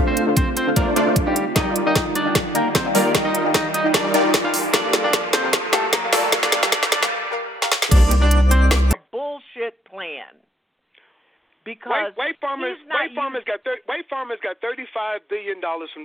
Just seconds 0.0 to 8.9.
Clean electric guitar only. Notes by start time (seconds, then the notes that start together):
0.07 C4 C5
0.36 C4 C5
0.57 C4 C5
0.76 A#3 A#4
1.27 G3 G4
1.56 D#4 D#5
1.87 D#4 D#5
2.15 D4 D5
2.55 A#3 A#4
2.75 C4 C5
2.95 A#3 A#4
3.25 D#4 D#5
3.54 D#4 D#5
3.74 D#4 D#5
3.93 D4 D5
4.44 F4 F5
4.73 D4 D5
5.04 D4 D5
5.33 C4 C5
5.73 A3 A4
5.93 A#3 A#4
6.13 A3 A4
6.43 D4 D5
6.72 D4 D5
6.92 D4 D5
7.91 D4 D5
8.22 D4 D5
8.51 C4 C5